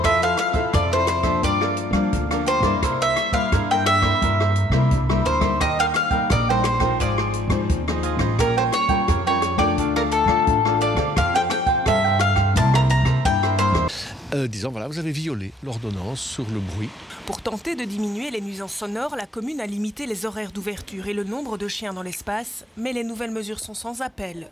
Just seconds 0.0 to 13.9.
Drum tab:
HH |xxxxx-xxx-xxxxxx|x-xxxxx-x-x-x-xx|xxxxx-xxx-xxxxxx|x-xxxxx-x-x-x-xx|
SD |r-r-r-rr-r-r-r-r|r-r-r-rr-r-r-r-r|r-r-r-rr-r-r-r-r|r-r-r-rr-r-r-r-r|
BD |o--oo--oo--oo--o|o--oo--oo--oo--o|o--oo--oo--oo--o|o--oo--oo--oo--o|

HH |xxxxx-xxx-xxxxxx|
SD |r-r-r-rr-r-r-r-r|
BD |o--oo--oo--oo--o|